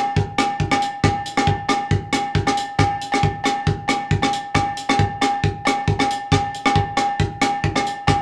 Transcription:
0.16 kick
0.38 cross-stick, closed hi-hat, low agogo
0.60 kick
0.71 cross-stick, low agogo
0.82 closed hi-hat
1.04 kick, cross-stick, low agogo
1.26 closed hi-hat
1.37 cross-stick, low agogo
1.47 kick
1.69 cross-stick, closed hi-hat, low agogo
1.91 kick
2.13 cross-stick, closed hi-hat, low agogo
2.35 kick
2.47 cross-stick, low agogo
2.57 closed hi-hat
2.79 kick, cross-stick, low agogo
3.01 closed hi-hat
3.12 cross-stick, low agogo
3.23 kick
3.44 cross-stick, closed hi-hat, low agogo
3.67 kick
3.88 cross-stick, closed hi-hat, low agogo
4.11 kick
4.22 cross-stick, low agogo
4.33 closed hi-hat
4.55 kick, cross-stick, low agogo
4.77 closed hi-hat
4.89 cross-stick, low agogo
4.99 kick
5.21 cross-stick, closed hi-hat, low agogo
5.44 kick
5.65 cross-stick, closed hi-hat, low agogo
5.88 kick
5.99 cross-stick, low agogo
6.10 closed hi-hat
6.32 kick, cross-stick, low agogo
6.54 closed hi-hat
6.66 cross-stick, low agogo
6.76 kick
6.97 cross-stick, closed hi-hat, low agogo
7.20 kick
7.42 cross-stick, closed hi-hat, low agogo
7.64 kick
7.76 cross-stick, low agogo
7.86 closed hi-hat
8.07 kick, cross-stick, low agogo

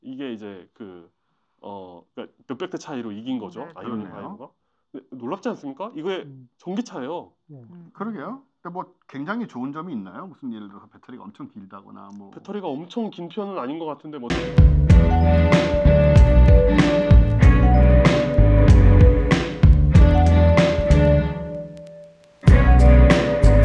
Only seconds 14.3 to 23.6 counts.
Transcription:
Already playing: C#3 D3 G#3 B3
14.58 D2, kick
14.89 E2 E3 F#3 G#3 D4, kick, closed hi-hat
15.11 F#5
15.21 E3 F#3 G#3 D4 D5
15.52 cross-stick, snare, closed hi-hat
15.73 muted fingered electric bass stroke
15.84 D2 E3 F#3 G#3 D4
16.16 B1, kick, closed hi-hat
16.48 B4, kick
16.65 E3 F#3 G#3 D4
16.78 cross-stick, snare, closed hi-hat
17.11 A1, kick
17.39 B1 D3 G#3 B3 C#4, kick, closed hi-hat
17.63 F#5
17.71 C#3 D3 G#3 B3 D5
18.05 cross-stick, snare, closed hi-hat
18.37 G#1 C#3 D3 G#3 B3
18.68 F#1, kick, closed hi-hat
19.00 B4, kick
19.31 cross-stick, snare, closed hi-hat
19.63 D2, kick
19.93 E2 E3 F#3 G#3 D4, kick, closed hi-hat
20.15 F#5
20.25 E3 F#3 G#3 D4 D5, closed hi-hat
20.57 cross-stick, snare, closed hi-hat
20.78 muted fingered electric bass stroke
20.88 D2 E3 F#3 G#3 D4, closed hi-hat
22.47 B1 D3 G#3 B3 C#4, kick, closed hi-hat, shaker
22.67 F#5
22.78 C#3 D3 G#3 B3 D5, shaker
23.10 cross-stick, snare, closed hi-hat, shaker
23.40 G#1 C#3 D3 G#3 B3, shaker

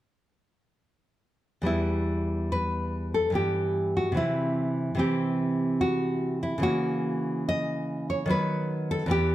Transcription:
1.62 E2 G3 B3
1.66 E4
2.52 B4
3.14 A4
3.30 G2 E3 B3
3.35 G4
3.97 F#4
4.12 C3 E3 C4
4.17 E4
4.95 C3 E3 C4
4.99 G4
5.81 F#4
6.43 E4
6.58 C#3 E3
6.62 A#3 F#4
7.49 D#5
8.10 C#5
8.26 D#3 F#3 B3
8.30 B4
8.91 A4
9.06 E2 E3 B3
9.11 G4

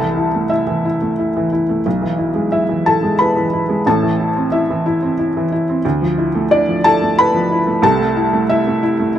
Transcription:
Already playing: C2 A4 A5
0.00 E3
0.17 E4
0.34 A3
0.50 E4 E5
0.67 E3
0.85 E4
1.02 A3
1.19 E4
1.37 E3
1.52 E4
1.69 A3
1.86 B1
2.02 E3
2.18 E4
2.34 G#3
2.52 E4 E5
2.69 E3
2.86 E4 A4 A5
3.03 G#3
3.19 E4 B4 B5
3.37 E3
3.53 E4
3.69 G#3
3.86 A1 A2 A4 A5
4.03 E3
4.20 E4
4.36 C4
4.52 E4 E5
4.70 E3
4.86 E4
5.03 C4
5.19 E4
5.37 E3
5.52 E4
5.69 C4
5.85 D2
6.02 F3
6.18 E4
6.35 A3
6.51 D4 E4 D5
6.68 F3
6.84 E4 A4 A5
7.02 A3
7.19 E4 B4 B5
7.34 F3
7.52 E4
7.67 A3
7.82 C2 C3 A4 A5
8.00 A3
8.17 E4
8.33 A3
8.49 E4 E5
8.67 A3
8.83 E4
9.00 A3
9.15 E4

